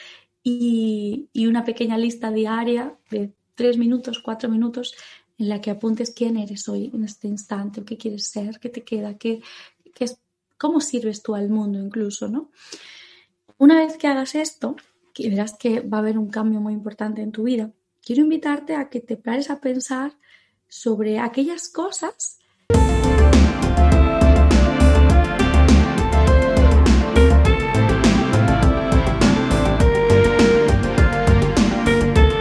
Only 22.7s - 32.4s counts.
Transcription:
22.74 D2 D3 F3 A3 C4 A4 A5, kick, closed hi-hat, crash, impact
22.89 F4, closed hi-hat
23.03 D1 C4 D4 F4 A4 C5 D5, closed hi-hat
23.18 D2 G4 A4 G5, closed hi-hat
23.33 D2 C4, snare, closed hi-hat
23.48 D4 F4 A4 C5 D5
23.62 D1 C4 F4 F5, closed hi-hat
23.77 D2 D4 F4 A4 C5 E5, closed hi-hat
23.92 D2 C4 E4 E5, kick, closed hi-hat
24.06 A4
24.21 D2 C4 D4 F4 A4 C5 D5, kick, closed hi-hat
24.36 D2 F4, closed hi-hat
24.50 C2 C4 D4 D5, snare, closed hi-hat
24.65 D4 F4 A4 C5 D5
24.80 D2 C4, open hi-hat
24.95 D2 A4, closed hi-hat
25.09 D2 C4 F4 F5, kick, closed hi-hat
25.24 F4, closed hi-hat
25.39 D1 C4 D4 F4 G4 A4 C5 D5 G5, snare, closed hi-hat
25.54 D2 F4, closed hi-hat
25.68 D2 C4, snare, closed hi-hat
25.83 D4 F4 A4 C5 D5
25.98 D1 C4 A4 A5, kick, closed hi-hat
26.12 D2 D4 F4 A4 C5 E5, closed hi-hat
26.27 D2 C4 C5 C6, kick, closed hi-hat
26.42 F4, closed hi-hat
26.57 D2 C4 D4 F4 A4 C5 D5, kick, closed hi-hat
26.71 D2 A4, closed hi-hat
26.86 C2 C4, snare, closed hi-hat
27.01 D4 F4 A4 C5 D5
27.15 D2 C4 A#4 A#5, open hi-hat
27.30 D2 F4, closed hi-hat
27.45 A1 C3 G3 C4 E4 A4 A5, kick, closed hi-hat
27.60 A4, closed hi-hat
27.74 A2 C4 E4 G4 A4 C5, closed hi-hat
27.89 A1 G4 G5, closed hi-hat
28.04 A1 C4, snare, closed hi-hat
28.18 C4 E4 G4 A4 C5
28.33 A2 C4 F4 F5, closed hi-hat
28.48 A1 C4 E4 G4 A4 D5, closed hi-hat
28.62 A1 C4 E4 E5, kick, closed hi-hat
28.77 G4
28.92 A1 C4 E4 G4 A4 C5, kick, closed hi-hat
29.07 A1 G4, closed hi-hat
29.21 G1 C4 D4 D5, snare, closed hi-hat
29.36 C4 E4 G4 A4 C5
29.51 A1 C4, open hi-hat
29.65 A1 G4, closed hi-hat
29.80 G1 D3 G3 A#3 D4 F4 A#4 A#5, kick, closed hi-hat
29.95 G4, closed hi-hat
30.09 G2 A#3 D4 F4 G4 A#4, snare, closed hi-hat
30.24 G1 A#4, closed hi-hat
30.39 G1 D4, snare, closed hi-hat
30.54 A#3 D4 F4 G4 A#4
30.68 G2 D4 G4 G5, kick, closed hi-hat
30.83 G1 A#3 D4 F4 G4 C5, closed hi-hat
30.98 G1 D4 F4 F5, kick, closed hi-hat
31.12 A#4, closed hi-hat
31.27 G2 A#3 D4 F4 G4 A#4, kick, closed hi-hat
31.42 G1 G4, closed hi-hat
31.57 G1 D4, snare, closed hi-hat
31.71 A#3 D4 F4 G4 A#4
31.86 G1 D4 A#4 A#5, open hi-hat
32.01 G1 A#4, closed hi-hat
32.15 D2 C3 F3 A3 C4 D4 A4 A5, kick, closed hi-hat
32.30 F4, closed hi-hat

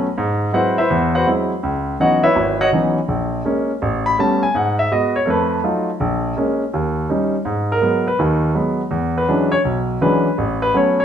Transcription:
0.18 G#2
0.52 F#3 G#3 C4 E4 F#4 B4 C5 F#5
0.78 E4 B4 C5 E5
0.90 E2
1.15 F#4 B4 C5 F#5
1.26 F#3 G#3 C4 E4
1.63 C#2
2.00 E3 F#3 B3 C#4 D#4 F#4 C#5 D#5 F#5
2.23 E4 B4 C#5 E5
2.36 G#1
2.61 F#4 C#5 D#5 F#5
2.72 E3 F#3 B3 C#4 D#4
3.08 A#1
3.45 G#3 A#3 C#4
3.82 A1
4.06 B5
4.18 G3 A3 B3 C#4 A5
4.43 G#5
4.55 G#2 F#5
4.79 E5
4.92 G#3 B3 F#4 D#5
5.16 C#5
5.26 F2 A3 A#4
5.30 B4
5.63 F#3 A3 D#4 F4
6.00 A#1
6.37 G#3 A#3 C#4
6.74 D#2
7.09 G3 C#4 D#4
7.45 G#2
7.72 A#4
7.82 F#3 G#3 B3
8.08 B4
8.19 D#2 D#3
8.55 F#3 G#3 B3
8.91 E2
9.18 B4
9.28 E3 F#3 G#3 C#4 D4
9.52 C#5
9.65 B1
10.01 E3 F#3 G#3 C#4 D4 B4
10.38 A1
10.62 B4
10.74 F#3 A3 B3 C#4 C#5
11.00 C#5

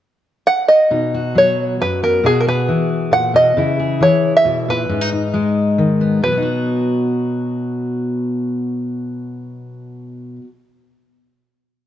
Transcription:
0.47 F#5
0.68 D#5
0.91 B2 D#4
1.14 F#4
1.35 F#3 C#5
1.80 F#2 B4
2.03 B3 A#4
2.24 B2 F#4 G#4
2.40 A#4
2.47 G#4 B4
2.68 E3
3.11 A#2 F#5
3.34 B2 D#5
3.57 C#3 E4
3.79 G#4
4.00 E3 C#5
4.37 E5
4.45 B2
4.68 A#2 B4
4.89 G#2 C#4
5.01 D#4
5.12 D#4
5.34 G#3
5.78 D#3
6.01 B3
6.22 B2 B4
6.27 F#3
6.32 B3
6.37 D#4
6.42 F#4

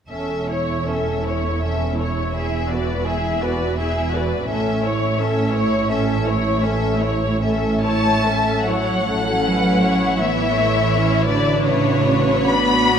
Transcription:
0.08 E1 E2 C#4 A4 E5
0.47 E4 C#5
0.86 C#4 A4 E5
1.24 E4 C#5
1.60 C#4 A4 E5
1.98 E4 C#5
2.33 E4 G#4 E5
2.69 F#4 B4 D5
3.04 E4 G#4 E5
3.41 F#4 B4 D5
3.76 E4 G#4 E5
4.11 F#4 B4 D5
4.45 A1 A2 C#4 A4 E5
4.82 E4 C#5
5.18 C#4 A4 E5
5.51 E4 C#5
5.89 C#4 A4 E5
6.25 E4 C#5
6.63 C#4 A4 E5
7.01 E4 C#5
7.41 C#4 A4 E5
7.80 A3 E4 C#5 A5
8.21 C#4 A4 E5
8.64 F#3 E4 C#5 F#5
9.05 A1 A3 C#4 E4 A4
9.46 B4
9.81 C#5
10.18 E3 B3 C#5 E5
10.56 A3
10.92 C#4
11.26 D3 F#3 D4 B4 D5
11.64 C#3 C#5
12.46 B3 D4 F#4 B5

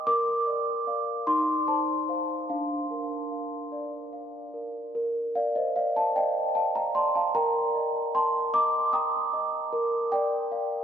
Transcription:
0.07 A#4 D6
0.47 D5
0.87 D5 F5
1.27 D#4 C6
1.68 C5 A5
2.09 C5 F5
2.50 D4 F5
2.91 A#4
3.31 F5
3.72 D5
4.13 F5
4.54 A#4
4.95 A#4
5.35 D5 F5
5.56 C5 D#5
5.76 D5 F5
5.96 F5 A5
6.16 D5 D#5 G5
6.55 F5 A5
6.75 G5 A#5
6.95 D5 A5 C6
7.15 F5 A5
7.35 A#4 G5 A#5
7.75 D#5
8.15 G5 A5 C6
8.54 D#5 A#5 D6
8.93 G5 A#5 D#6
9.33 D#5
9.73 A#4
10.12 D5 G5
10.52 D5 F5

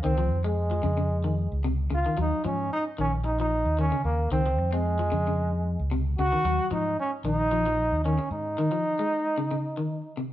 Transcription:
0.03 C#2 D#3 C4
0.18 F3
0.31 F2
0.44 G#3
0.71 F3
0.83 F2 C#3
0.97 C#3
1.24 D#3
1.52 C#2
1.64 C3
1.90 C#2 C#3 F4
2.06 D#3
2.17 D#2 F#3 D#4
2.45 G#2 F3 C#4
2.73 D#4
2.98 A#1 D#3 C#4
3.24 D#4, muted clean electric guitar stroke
3.40 F3 D#4
3.65 D#2
3.79 D#3 C#4
3.92 C#3
4.04 D#2 A#3
4.31 C#2 D#3 C4
4.46 muted clean electric guitar stroke
4.58 F2
4.73 G#3 C4
4.99 F3
5.12 F2 C#3
5.27 C#3
5.79 C#2
5.91 C3
6.17 C#2 C#3 F#4
6.32 D#3
6.44 D#2 F#3
6.71 G#2 F3 D#4
7.00 C#4
7.24 A#1 D#3 D#4
7.52 F3
7.66 F3
7.91 D#2
8.05 D#3 C#4
8.19 muted clean electric guitar stroke
8.31 G#2 D#4
8.58 D#3
8.72 F3
8.99 G#3
9.38 C#3
9.51 C#3
9.77 D#3
10.17 C3

